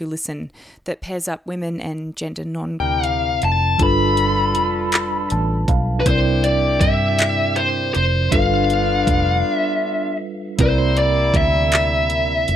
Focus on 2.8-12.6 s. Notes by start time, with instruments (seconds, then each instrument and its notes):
Already playing: fingered electric bass D2, tine electric piano C3 C4 E4 A#4 D5, horn section E4 G4 A#4, lead electric guitar G5
3.04 lead electric guitar F5, closed hi-hat
3.42 fingered electric bass F1, lead electric guitar A5, closed hi-hat
3.78 fingered electric bass G1, tine electric piano G3 D4 F4 A4, horn section D4 F4 A4, kick, closed hi-hat
3.83 tine electric piano B4, lead electric guitar B5
4.17 closed hi-hat
4.55 fingered electric bass F1, closed hi-hat
4.92 clap, closed hi-hat
5.30 fingered electric bass A1, tine electric piano A5, closed hi-hat
5.68 fingered electric bass B1, tine electric piano F5, kick, closed hi-hat
6.00 lead electric guitar B4
6.05 fingered electric bass C2, tine electric piano C3 C4 E4 A#4, horn section D4 E4 G4, lead electric guitar C5, kick, closed hi-hat
6.10 tine electric piano D5
6.44 lead electric guitar D5, closed hi-hat
6.81 fingered electric bass G2, lead electric guitar E5, kick, closed hi-hat
7.19 clap, closed hi-hat
7.56 lead electric guitar C5, closed hi-hat
7.94 fingered electric bass F1, lead electric guitar C5, closed hi-hat
8.31 fingered electric bass G1, tine electric piano G3 D4 F4 A4, horn section B3 D4 F4, lead electric guitar F5, kick, closed hi-hat
8.36 tine electric piano B4
8.70 closed hi-hat
9.07 fingered electric bass F1, kick, closed hi-hat
9.50 lead electric guitar E5
10.58 fingered electric bass C2, tine electric piano C3 C4 E4 A#4, horn section G3 A#3 E4, lead electric guitar C5, kick, closed hi-hat
10.63 tine electric piano D5
10.97 lead electric guitar D5, closed hi-hat
11.34 fingered electric bass D2, lead electric guitar E5, kick, closed hi-hat
11.72 clap, closed hi-hat
12.10 closed hi-hat
12.48 fingered electric bass F1, closed hi-hat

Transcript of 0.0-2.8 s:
Listen that pairs up women and gender non